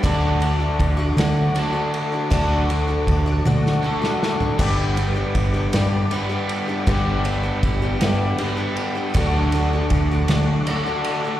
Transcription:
Already playing: tonewheel organ D5
0.01 fingered electric bass D2, twelve-string acoustic guitar D3 F#3 A3 D4, upright piano F#4 A4 D5, tonewheel organ A4 F#5 D6, kick, ride
0.05 twelve-string acoustic guitar F#4, overdriven electric guitar A4
0.40 twelve-string acoustic guitar F#3 A3 D4 F#4, ride
0.60 twelve-string acoustic guitar A3 D4 F#4
0.79 fingered electric bass D2, kick, ride
0.97 twelve-string acoustic guitar A3 D4 F#4
1.17 fingered electric bass D3, twelve-string acoustic guitar D3 F#3 A3 D4 F#4, upright piano F#4 A4 D5, snare, ride
1.55 overdriven electric guitar D3, twelve-string acoustic guitar F#3 A3 D4 F#4, ride
1.59 overdriven electric guitar A4
1.73 twelve-string acoustic guitar A3 D4 F#4
1.94 ride
2.12 twelve-string acoustic guitar A3 D4 F#4
2.30 fingered electric bass D2, twelve-string acoustic guitar D3 F#3 A3 D4 F#4, upright piano F#4 A4 D5, overdriven electric guitar A4, kick, ride
2.69 twelve-string acoustic guitar F#3 A3 D4 F#4, ride
2.88 twelve-string acoustic guitar A3 D4 F#4
3.07 fingered electric bass D2, kick, ride
3.26 twelve-string acoustic guitar A3 D4 F#4
3.45 fingered electric bass D3, twelve-string acoustic guitar D3 F#3 A3 D4 F#4, upright piano F#4 A4 D5, high tom
3.66 snare
3.82 overdriven electric guitar D3 A4, twelve-string acoustic guitar F#3 A3 D4 F#4
4.02 twelve-string acoustic guitar A3 D4 F#4, snare
4.23 snare
4.40 twelve-string acoustic guitar A3 D4 F#4, floor tom
4.59 fingered electric bass G1, twelve-string acoustic guitar G2 D3 G3 B3 D4 G4, upright piano G4 B4 D5, tonewheel organ B4 D5 G5, overdriven electric guitar B4, kick, crash
4.96 twelve-string acoustic guitar G3 B3 D4 G4, ride
5.14 twelve-string acoustic guitar G3 B3 D4 G4
5.35 fingered electric bass G1, kick, ride
5.54 twelve-string acoustic guitar G3 B3 D4 G4
5.73 twelve-string acoustic guitar G2 D3 G3 B3 D4 G4, fingered electric bass G2, upright piano G4 B4 D5, snare, ride
6.11 twelve-string acoustic guitar G3 B3 D4 G4, overdriven electric guitar B4, ride
6.29 twelve-string acoustic guitar G3 B3 D4 G4
6.49 ride
6.68 twelve-string acoustic guitar G3 B3 D4 G4
6.86 fingered electric bass G1, twelve-string acoustic guitar G2 D3 G3 B3 D4 G4, upright piano G4 B4 D5, tonewheel organ E6, kick, ride
6.90 overdriven electric guitar B4
7.24 twelve-string acoustic guitar G3 B3 D4 G4, ride
7.43 twelve-string acoustic guitar G3 B3 D4 G4
7.63 fingered electric bass G1, kick, ride
7.82 twelve-string acoustic guitar G3 B3 D4 G4
8.01 twelve-string acoustic guitar G2 D3 G3 B3 D4 G4, fingered electric bass G2, upright piano G4 B4 E5, snare, ride
8.38 twelve-string acoustic guitar G3 B3 D4 G4, ride
8.42 overdriven electric guitar B4
8.57 twelve-string acoustic guitar G3 B3 D4 G4
8.76 ride
8.95 twelve-string acoustic guitar G3 B3 D4 G4
9.14 fingered electric bass D2, twelve-string acoustic guitar D3 F#3 A3 D4 F#4, upright piano F#4 A4 D5, tonewheel organ A4 F#5 D6, kick, ride
9.18 overdriven electric guitar A4
9.52 twelve-string acoustic guitar F#3 A3 D4 F#4, ride
9.73 twelve-string acoustic guitar A3 D4 F#4
9.90 fingered electric bass D2, kick, ride
10.11 twelve-string acoustic guitar A3 D4 F#4
10.28 fingered electric bass D3, twelve-string acoustic guitar D3 F#3 A3 D4 F#4, upright piano F#4 A4 D5, snare, ride
10.65 overdriven electric guitar D3 A4, twelve-string acoustic guitar F#3 A3, ride
10.70 twelve-string acoustic guitar D4 F#4
10.86 twelve-string acoustic guitar A3 D4 F#4
11.04 ride
11.24 twelve-string acoustic guitar A3 D4 F#4

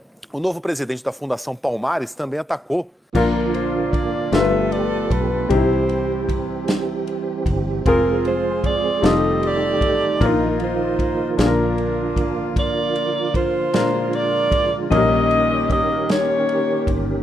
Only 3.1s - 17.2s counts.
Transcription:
3.13 fingered electric bass A#1, grand piano A#2 D4 F4 A#4, tonewheel organ D3 F3 A#3 F4, saxophone section F4 A#4, kick, crash
3.17 saxophone section D4
3.54 saxophone section C5, ride
3.92 saxophone section D5, kick, ride
4.32 fingered electric bass G1, grand piano G2 A3 D4 F4 G4 A#4, tonewheel organ A3 B3 G4, saxophone section A4 B4 E5, snare, ride
4.40 grand piano B4
4.72 saxophone section D5, ride
5.11 fingered electric bass B1, saxophone section B4, kick, ride
5.49 fingered electric bass C2, grand piano C3 C4 D#4 G4, tonewheel organ E3 G3 C4, saxophone section E4 G4 C5, kick, ride
5.57 grand piano E4
5.89 ride
6.29 kick, ride
6.68 snare, ride
7.07 ride
7.46 fingered electric bass G1, kick, ride
7.85 fingered electric bass F1, tonewheel organ F3 G#3 G#4, grand piano C4 F4 G#4, saxophone section F4 A#4, kick, ride
8.25 saxophone section C5, ride
8.64 saxophone section D5, kick, ride
9.02 fingered electric bass F1, tonewheel organ D#3 A3 D#4 G4, grand piano G3 C4 D#4 F4 A4, saxophone section G4 A4, snare, ride
9.06 saxophone section D#5
9.43 saxophone section G4 A4 D5, ride
9.81 fingered electric bass A1, kick, ride
10.20 fingered electric bass A#1, grand piano A#2 D4 F4 A#4, tonewheel organ F3 A#3 F4, kick, ride
10.24 saxophone section D#4 F4 A#4, grand piano D#4
10.60 saxophone section D#4 F4 C5, ride
10.99 kick, ride
11.37 fingered electric bass A#1, grand piano A#2 D4 F4 G#4, tonewheel organ D3 F4, saxophone section D4, snare, ride
11.41 saxophone section F4 A#4
11.46 grand piano A#4
11.78 ride
12.16 fingered electric bass G#1, kick, ride
12.56 fingered electric bass A#1, saxophone section F4 A#4 D5, kick, ride
12.96 ride
13.34 saxophone section F4 C5, kick, ride
13.73 grand piano A#2 D4 F4 A#4, tonewheel organ G#3, snare, ride
14.13 saxophone section F4 A#4 D5, ride
14.52 kick, ride
14.90 fingered electric bass A#1, grand piano A#2 F3 A#3 C#4 D#4 A#4, tonewheel organ D#3 A#3 C#4 G4, saxophone section G4 D#5, kick, ride
14.97 grand piano G3
15.31 ride
15.70 saxophone section D#5, kick, ride
16.09 saxophone section G4 C#5, snare, ride
16.49 ride
16.87 fingered electric bass G1, kick, ride

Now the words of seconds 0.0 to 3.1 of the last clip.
O novo presidente da Fundação Palmares também atacou